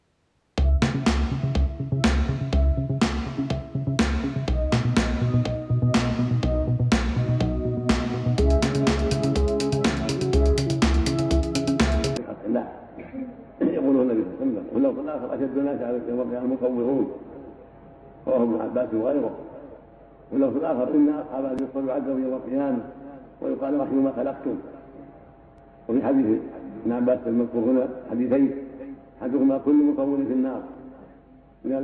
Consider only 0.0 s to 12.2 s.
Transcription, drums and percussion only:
0.58 kick loud
0.82 snare medium
1.06 kick loud
1.06 snare loud
1.55 kick loud
2.04 kick loud
2.04 snare loud
2.53 kick loud
3.01 kick loud
3.01 snare loud
3.50 kick loud
3.99 kick loud
3.99 snare loud
4.48 kick loud
4.72 snare medium
4.97 kick loud
4.97 snare loud
5.45 kick loud
5.94 kick loud
5.94 snare loud
6.43 kick loud
6.92 kick loud
6.92 snare loud
7.41 kick loud
7.89 kick loud
7.89 snare loud
8.38 kick loud
8.38 closed hi-hat soft
8.50 closed hi-hat soft
8.62 snare medium
8.62 closed hi-hat medium
8.75 closed hi-hat soft
8.87 kick loud
8.87 snare loud
8.87 closed hi-hat soft
8.99 closed hi-hat soft
9.11 closed hi-hat medium
9.23 closed hi-hat soft
9.36 kick loud
9.36 closed hi-hat soft
9.48 closed hi-hat soft
9.60 closed hi-hat medium
9.72 closed hi-hat soft
9.84 kick loud
9.84 snare loud
9.84 closed hi-hat soft
9.97 closed hi-hat soft
10.09 closed hi-hat medium
10.21 closed hi-hat soft
10.33 kick loud
10.33 closed hi-hat medium
10.46 closed hi-hat soft
10.58 closed hi-hat medium
10.70 closed hi-hat soft
10.82 kick loud
10.82 snare loud
10.82 closed hi-hat soft
10.94 closed hi-hat soft
11.06 closed hi-hat medium
11.19 closed hi-hat soft
11.31 kick loud
11.31 closed hi-hat soft
11.43 closed hi-hat soft
11.55 closed hi-hat medium
11.67 closed hi-hat soft
11.80 kick loud
11.80 snare loud
11.80 closed hi-hat medium
11.92 closed hi-hat soft
12.04 closed hi-hat medium

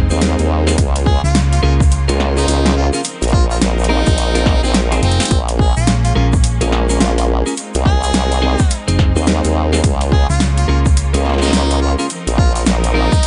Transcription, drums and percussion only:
0.10 shaker medium
0.21 snare loud
0.21 closed hi-hat medium
0.21 shaker medium
0.39 closed hi-hat soft
0.39 shaker soft
0.67 snare soft
0.67 shaker medium
0.78 kick loud
0.78 closed hi-hat medium
0.78 shaker medium
0.96 closed hi-hat medium
0.96 shaker soft
1.06 kick loud
1.25 shaker medium
1.35 snare loud
1.35 closed hi-hat medium
1.35 shaker medium
1.53 closed hi-hat medium
1.53 shaker soft
1.80 kick loud
1.80 shaker medium
1.91 closed hi-hat medium
1.91 shaker medium
2.08 closed hi-hat medium
2.08 shaker soft
2.20 snare medium
2.37 shaker medium
2.48 closed hi-hat medium
2.48 shaker medium
2.66 snare loud
2.66 closed hi-hat medium
2.66 shaker soft
2.93 shaker medium
3.04 closed hi-hat medium
3.04 shaker medium
3.22 closed hi-hat medium
3.22 closed hi-hat soft
3.22 shaker soft
3.24 closed hi-hat soft
3.28 closed hi-hat soft
3.30 closed hi-hat soft
3.32 kick loud
3.32 closed hi-hat soft
3.51 shaker medium
3.62 snare loud
3.62 closed hi-hat medium
3.62 shaker medium
3.79 shaker soft
3.84 closed hi-hat medium
4.06 kick loud
4.06 shaker medium
4.18 closed hi-hat medium
4.18 shaker medium
4.35 closed hi-hat medium
4.35 shaker soft
4.46 kick loud
4.46 snare medium
4.64 shaker medium
4.74 snare loud
4.74 closed hi-hat medium
4.74 shaker medium
4.92 closed hi-hat medium
4.92 shaker soft
5.03 closed hi-hat medium
5.12 closed hi-hat medium
5.20 snare medium
5.20 closed hi-hat medium
5.20 shaker medium
5.23 closed hi-hat medium
5.25 closed hi-hat medium
5.28 kick loud
5.28 closed hi-hat soft
5.31 closed hi-hat medium
5.31 shaker medium
5.49 closed hi-hat medium
5.49 shaker soft
5.59 kick loud
5.77 shaker medium
5.87 snare loud
5.87 closed hi-hat medium
5.87 shaker medium
6.05 closed hi-hat medium
6.05 shaker soft
6.33 kick loud
6.33 shaker medium
6.44 closed hi-hat medium
6.44 shaker medium
6.61 closed hi-hat medium
6.61 shaker soft
6.72 snare medium
6.89 shaker medium
7.00 snare loud
7.00 closed hi-hat medium
7.00 shaker medium
7.18 closed hi-hat medium
7.18 shaker soft
7.47 shaker medium
7.57 closed hi-hat medium
7.57 shaker medium
7.74 closed hi-hat medium
7.74 shaker soft
7.86 kick loud
8.03 shaker medium
8.14 snare loud
8.14 closed hi-hat medium
8.14 shaker medium
8.32 closed hi-hat medium
8.32 shaker soft
8.59 kick loud
8.59 shaker medium
8.70 closed hi-hat medium
8.70 shaker medium
8.88 closed hi-hat medium
8.88 shaker soft
8.99 kick loud
8.99 snare medium
9.16 shaker medium
9.27 snare loud
9.27 closed hi-hat medium
9.27 shaker medium
9.44 closed hi-hat medium
9.44 shaker soft
9.73 snare medium
9.73 shaker medium
9.84 kick loud
9.84 closed hi-hat medium
9.84 shaker medium
10.01 closed hi-hat medium
10.01 shaker soft
10.12 kick loud
10.30 shaker medium
10.40 snare loud
10.40 closed hi-hat medium
10.40 shaker medium
10.58 closed hi-hat medium
10.58 shaker soft
10.86 kick loud
10.86 shaker medium
10.97 closed hi-hat medium
10.97 shaker medium
11.14 closed hi-hat medium
11.14 shaker soft
11.25 snare soft
11.30 snare soft
11.34 snare soft
11.38 snare soft
11.38 shaker medium
11.43 snare soft
11.45 snare soft
11.48 snare soft
11.51 snare soft
11.53 snare loud
11.53 closed hi-hat medium
11.53 shaker medium
11.70 closed hi-hat medium
11.70 shaker soft
11.99 shaker medium
12.10 closed hi-hat medium
12.10 shaker medium
12.27 closed hi-hat medium
12.27 shaker soft
12.38 kick loud
12.56 closed hi-hat soft
12.56 shaker medium
12.66 snare loud
12.66 closed hi-hat medium
12.66 shaker medium
12.84 closed hi-hat medium
12.84 shaker soft
13.12 kick loud
13.12 shaker medium
13.23 closed hi-hat medium
13.23 shaker medium

